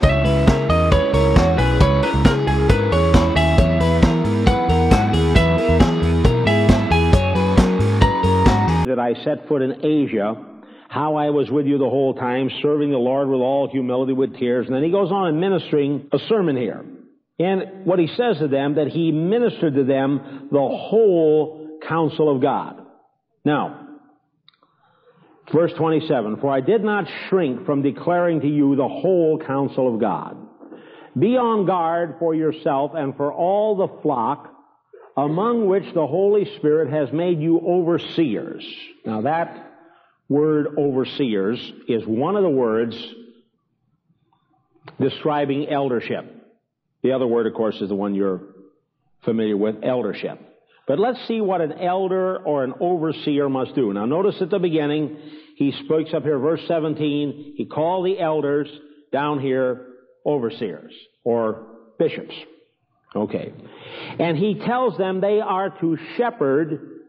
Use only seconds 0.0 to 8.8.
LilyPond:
<<
  \new Staff \with { instrumentName = "Lead electric guitar" } { \time 4/4 \key cis \dorian \tempo 4 = 135 e''4. dis''8 cis''8 cis''4 b'8 | cis''8 b'8 ais'8 gis'8 b'8 cis''4 e''8~ | e''2 fis''2 | e''4 r4. e''4 gis''8~ |
gis''2 ais''2 | }
  \new Staff \with { instrumentName = "Clean electric guitar" } { \time 4/4 \key cis \dorian cis''8 b'8 ais'4 b'8 ais'8 fis'8 gis'8 | b'8 ais'8 gis'4 ais'8 gis'8 e'8 gis'8 | cis''8 b'8 ais'4 b'8 ais'8 fis'8 gis'8 | b'8 ais'8 gis'4 ais'8 gis'8 e'8 gis'8 |
cis''8 b'8 ais'4 b'8 ais'8 fis'8 gis'8 | }
  \new Staff \with { instrumentName = "Overdriven electric guitar" } { \time 4/4 \key cis \dorian <cis gis cis' e' gis'>8 <cis' e' gis'>8 <gis cis' e' gis'>8 <cis' e' gis'>8 <cis gis cis' e' gis'>8 <cis' e' gis'>8 <gis cis' e' gis'>8 <cis' e' gis'>8 | <cis gis cis' e' gis'>8 <cis' e' gis'>8 <gis cis' e' gis'>8 <cis' e' gis'>8 <cis gis cis' e' gis'>8 <cis' e' gis'>8 <gis cis' e' gis'>8 <cis' e' gis'>8 | <e fis b e' gis'>8 <b e' gis'>8 <fis b e' gis'>8 <b e' gis'>8 <e fis b e' gis'>8 <b e' gis'>8 <fis b e' gis'>8 <b e' gis'>8 | <e fis b e' gis'>8 <b e' gis'>8 <fis b e' gis'>8 <b e' gis'>8 <e fis b e' gis'>8 <b e' gis'>8 <fis b e' gis'>8 <b e' gis'>8 |
<fis cis' fis' gis'>8 <cis' fis' gis'>8 <fis cis' fis' gis'>8 <cis' fis' gis'>8 <fis cis' fis' gis'>8 <cis' fis' gis'>8 <fis cis' fis' gis'>8 <cis' fis' gis'>8 | }
  \new Staff \with { instrumentName = "Picked electric bass" } { \clef bass \time 4/4 \key cis \dorian cis,8 cis,8 cis8 e,8. r16 cis,8 e,8 b,,8 | cis,8 r16 cis,16 cis8 cis,8 gis,8 e,4 dis,8 | e,8 e,8 e8 gis,8. r16 e,8 gis,8 dis,8 | e,8 r16 e,16 e8 e,8 b,8 gis,4 e,8 |
fis,8 fis,8 fis8 gis,8. r16 fis,8 gis,8 e,8 | }
  \new DrumStaff \with { instrumentName = "Drums" } \drummode { \time 4/4 <hh bd>8 hho8 <hh bd sn>8 hho8 <hh bd>8 hho8 <hh bd sn>8 hho8 | <hh bd>8 hho8 <hh bd sn>8 hho8 <hh bd>8 hho8 <hh bd sn>8 hho8 | <hh bd>8 hho8 <hh bd sn>8 hho8 <hh bd>8 hho8 <hh bd sn>8 hho8 | <hh bd>8 hho8 <hh bd sn>8 hho8 <hh bd>8 hho8 <hh bd sn>8 hho8 |
<hh bd>8 hho8 <hh bd sn>8 hho8 <hh bd>8 hho8 <hh bd sn>8 hho8 | }
>>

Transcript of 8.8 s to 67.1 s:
that I set foot in Asia, how I was with you the whole time, serving the Lord with all humility, with tears. And then he goes on and ministering a sermon here. And what he says to them, that he ministered to them the whole counsel of God. Now, verse 27, For I did not shrink from declaring to you the whole counsel of God. Be on guard for yourself and for all the flock among which the Holy Spirit has made you overseers. Now that word overseers is one of the words describing eldership. The other word, of course, is the one you're familiar with, eldership. But let's see what an elder or an overseer must do. Now notice at the beginning, he speaks up here, verse 17, he called the elders down here overseers or bishops. Okay. And he tells them they are to shepherd